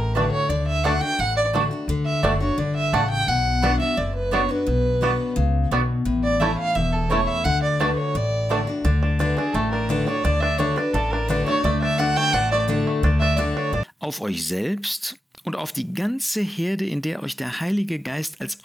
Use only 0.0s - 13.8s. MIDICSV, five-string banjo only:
0, 0, Header, 1, 2, 480
1, 0, Start_track
1, 0, Key_signature, 2, "major"
1, 0, Tempo, 348028
1, 684, Time_signature, 4, 2, 24, 8
1, 19080, End_track
2, 0, Start_track
2, 0, Title_t, "Five-string banjo"
2, 0, Program_c, 0, 105
2, 228, Note_on_c, 0, 57, 57
2, 233, Note_on_c, 0, 62, 58
2, 237, Note_off_c, 0, 62, 0
2, 237, Note_on_c, 0, 62, 59
2, 323, Note_off_c, 0, 57, 0
2, 327, Note_off_c, 0, 62, 0
2, 1175, Note_on_c, 0, 57, 68
2, 1185, Note_on_c, 0, 62, 68
2, 1186, Note_off_c, 0, 62, 0
2, 1186, Note_on_c, 0, 62, 70
2, 1276, Note_off_c, 0, 57, 0
2, 1281, Note_off_c, 0, 62, 0
2, 2137, Note_on_c, 0, 57, 66
2, 2145, Note_on_c, 0, 62, 72
2, 2236, Note_off_c, 0, 57, 0
2, 2239, Note_off_c, 0, 62, 0
2, 3093, Note_on_c, 0, 57, 63
2, 3098, Note_on_c, 0, 62, 64
2, 3100, Note_off_c, 0, 62, 0
2, 3100, Note_on_c, 0, 62, 70
2, 3193, Note_off_c, 0, 57, 0
2, 3196, Note_off_c, 0, 62, 0
2, 4048, Note_on_c, 0, 57, 65
2, 4054, Note_on_c, 0, 62, 64
2, 4058, Note_off_c, 0, 62, 0
2, 4058, Note_on_c, 0, 62, 61
2, 4150, Note_off_c, 0, 57, 0
2, 4154, Note_off_c, 0, 62, 0
2, 5014, Note_on_c, 0, 59, 68
2, 5018, Note_off_c, 0, 59, 0
2, 5018, Note_on_c, 0, 59, 62
2, 5021, Note_on_c, 0, 62, 72
2, 5114, Note_off_c, 0, 59, 0
2, 5116, Note_off_c, 0, 62, 0
2, 5973, Note_on_c, 0, 59, 69
2, 5975, Note_off_c, 0, 59, 0
2, 5975, Note_on_c, 0, 59, 59
2, 5982, Note_on_c, 0, 62, 66
2, 6072, Note_off_c, 0, 59, 0
2, 6076, Note_off_c, 0, 62, 0
2, 6938, Note_on_c, 0, 59, 67
2, 6941, Note_off_c, 0, 59, 0
2, 6941, Note_on_c, 0, 59, 70
2, 6949, Note_on_c, 0, 62, 68
2, 7037, Note_off_c, 0, 59, 0
2, 7038, Note_off_c, 0, 62, 0
2, 7894, Note_on_c, 0, 59, 64
2, 7899, Note_off_c, 0, 59, 0
2, 7899, Note_on_c, 0, 59, 67
2, 7904, Note_on_c, 0, 62, 67
2, 7995, Note_off_c, 0, 59, 0
2, 7998, Note_off_c, 0, 62, 0
2, 8851, Note_on_c, 0, 57, 67
2, 8857, Note_on_c, 0, 61, 67
2, 8861, Note_on_c, 0, 64, 70
2, 8953, Note_off_c, 0, 57, 0
2, 8955, Note_off_c, 0, 61, 0
2, 8958, Note_off_c, 0, 64, 0
2, 9814, Note_on_c, 0, 57, 62
2, 9821, Note_on_c, 0, 61, 60
2, 9824, Note_on_c, 0, 64, 68
2, 9915, Note_off_c, 0, 57, 0
2, 9917, Note_off_c, 0, 61, 0
2, 9920, Note_off_c, 0, 64, 0
2, 10766, Note_on_c, 0, 57, 73
2, 10774, Note_on_c, 0, 62, 67
2, 10777, Note_off_c, 0, 62, 0
2, 10777, Note_on_c, 0, 62, 68
2, 10873, Note_off_c, 0, 57, 0
2, 10878, Note_off_c, 0, 62, 0
2, 11733, Note_on_c, 0, 57, 64
2, 11741, Note_on_c, 0, 62, 64
2, 11743, Note_off_c, 0, 62, 0
2, 11743, Note_on_c, 0, 62, 67
2, 11837, Note_off_c, 0, 57, 0
2, 11842, Note_off_c, 0, 62, 0
2, 12203, Note_on_c, 0, 62, 64
2, 12449, Note_off_c, 0, 62, 0
2, 12449, Note_on_c, 0, 62, 61
2, 12685, Note_off_c, 0, 62, 0
2, 12690, Note_on_c, 0, 62, 63
2, 12935, Note_off_c, 0, 62, 0
2, 12940, Note_on_c, 0, 62, 64
2, 13172, Note_on_c, 0, 57, 62
2, 13411, Note_off_c, 0, 62, 0
2, 13417, Note_on_c, 0, 62, 58
2, 13649, Note_off_c, 0, 62, 0
2, 13655, Note_on_c, 0, 62, 59
2, 13890, Note_off_c, 0, 62, 0
2, 13895, Note_on_c, 0, 62, 63
2, 14128, Note_off_c, 0, 62, 0
2, 14133, Note_on_c, 0, 62, 72
2, 14373, Note_off_c, 0, 62, 0
2, 14378, Note_on_c, 0, 62, 65
2, 14619, Note_off_c, 0, 62, 0
2, 14619, Note_on_c, 0, 62, 66
2, 14861, Note_off_c, 0, 62, 0
2, 14861, Note_on_c, 0, 62, 62
2, 15098, Note_off_c, 0, 62, 0
2, 15103, Note_off_c, 0, 57, 0
2, 15104, Note_on_c, 0, 62, 66
2, 15344, Note_off_c, 0, 62, 0
2, 15350, Note_on_c, 0, 62, 59
2, 15584, Note_off_c, 0, 62, 0
2, 15590, Note_on_c, 0, 62, 62
2, 15830, Note_on_c, 0, 57, 60
2, 16063, Note_off_c, 0, 57, 0
2, 16068, Note_on_c, 0, 57, 86
2, 16308, Note_off_c, 0, 62, 0
2, 16308, Note_on_c, 0, 62, 62
2, 16549, Note_off_c, 0, 62, 0
2, 16549, Note_on_c, 0, 62, 62
2, 16781, Note_off_c, 0, 57, 0
2, 16786, Note_on_c, 0, 57, 71
2, 17019, Note_off_c, 0, 62, 0
2, 17024, Note_on_c, 0, 62, 64
2, 17256, Note_off_c, 0, 57, 0
2, 17273, Note_on_c, 0, 57, 55
2, 17502, Note_off_c, 0, 62, 0
2, 17508, Note_on_c, 0, 62, 55
2, 17735, Note_off_c, 0, 57, 0
2, 17751, Note_on_c, 0, 57, 56
2, 17982, Note_off_c, 0, 62, 0
2, 17987, Note_on_c, 0, 62, 66
2, 18226, Note_off_c, 0, 62, 0
2, 18232, Note_on_c, 0, 62, 62
2, 18413, Note_off_c, 0, 57, 0
2, 18464, Note_off_c, 0, 62, 0
2, 18464, Note_on_c, 0, 62, 56
2, 18712, Note_off_c, 0, 62, 0
2, 18712, Note_on_c, 0, 62, 59
2, 18941, Note_off_c, 0, 62, 0
2, 18946, Note_on_c, 0, 62, 60
2, 19080, Note_off_c, 0, 62, 0
2, 19080, End_track
0, 0, End_of_file